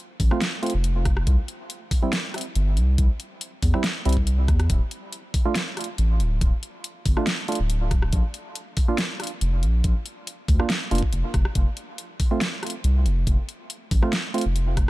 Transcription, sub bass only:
0.20 0.30 A1 loud
0.74 1.26 F1 medium
1.27 1.37 C2 loud
2.55 2.78 G1 medium
2.77 2.97 C2 loud
2.98 3.09 C2 loud
3.63 3.73 E2 loud
4.06 4.50 C2 medium
4.48 4.68 E2 loud
4.70 4.80 D1 loud
5.98 6.21 A1 medium
6.20 6.40 D1 loud
6.41 6.52 D1 loud
7.06 7.16 G1 loud
7.60 8.11 D1 loud
8.13 8.23 A#1 loud
9.41 9.64 F1 medium
9.63 9.82 A#1 loud
9.84 9.95 A#1 loud
10.48 10.59 D2 loud
10.91 11.02 F1 loud
11.13 11.23 F1 loud
11.34 11.44 F1 loud
11.56 11.66 F1 loud
12.84 13.07 C2 medium
13.05 13.25 F1 loud
13.27 13.37 F1 loud
13.91 14.02 A1 loud
14.46 14.90 F1 medium

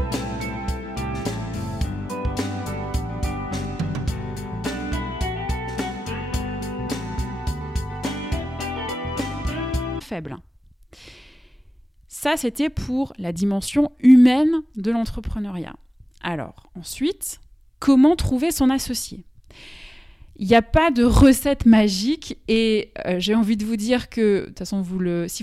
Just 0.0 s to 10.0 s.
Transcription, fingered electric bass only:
0.00 0.93 B1 loud
0.97 1.19 C2 medium
1.25 1.55 A1 medium
1.54 1.76 F#1 loud
1.81 2.04 G1 loud
2.25 2.35 G1 loud
2.38 2.61 G2 medium
2.66 2.89 G1 medium
2.95 3.17 A1 medium
3.23 3.46 G1 medium
3.51 3.74 F#1 medium
3.79 4.02 F#1 medium
4.08 4.43 G1 loud
4.51 4.64 A1 medium
4.64 4.87 B1 medium
4.92 5.15 B1 medium
5.21 5.44 A1 medium
5.49 5.95 B1 medium
6.06 6.29 F#1 medium
6.34 6.69 G1 loud
6.79 6.89 B1 medium
6.90 7.13 A1 medium
7.19 7.42 B1 medium
7.47 7.70 D2 loud
7.76 8.21 G1 medium
8.32 8.90 E1 medium
9.05 9.15 E1 medium
9.17 9.40 G1 medium
9.46 9.68 B1 medium
9.74 9.97 B1 medium

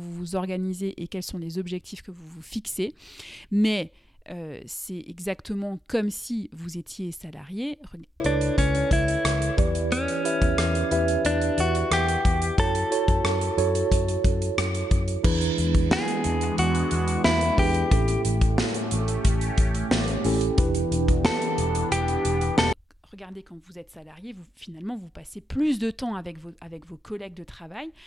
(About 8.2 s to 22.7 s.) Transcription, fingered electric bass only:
8.25 8.49 C#2 medium
8.58 8.82 C#2 medium
8.91 9.15 C#2 medium
9.25 9.49 C#2 medium
9.58 10.06 E2 medium
10.42 10.54 E2 medium
10.58 10.82 E2 loud
10.91 11.15 E2 medium
11.25 11.49 E2 medium
11.58 11.82 E2 medium
11.91 12.15 E2 medium
12.25 12.49 E2 medium
12.58 12.82 F#2 loud
13.08 13.20 F#2 medium
13.24 13.48 F#2 medium
13.58 13.82 F#2 medium
13.92 14.16 F#2 medium
14.24 14.49 F#2 medium
14.58 14.82 F#2 medium
14.91 15.15 F#2 medium
15.24 15.49 E2 medium
15.58 15.94 E2 medium
16.25 16.49 E2 medium
16.58 16.82 E2 medium
16.92 17.16 E2 medium
17.25 17.49 E2 medium
17.58 17.82 E2 medium
17.91 18.15 A1 loud
18.25 18.61 A1 medium
18.92 19.16 A1 medium
19.25 19.49 A1 loud
19.58 19.82 A1 medium
19.91 20.15 A1 medium
20.25 20.49 A1 medium
20.58 20.82 E1 loud
20.91 21.27 E1 medium
21.58 21.82 E1 medium
21.91 22.15 E1 loud
22.25 22.49 E1 medium
22.58 22.73 E1 medium

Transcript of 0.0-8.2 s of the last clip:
vous vous organisez et quels sont les objectifs que vous vous fixez. Mais c'est exactement comme si vous étiez salarié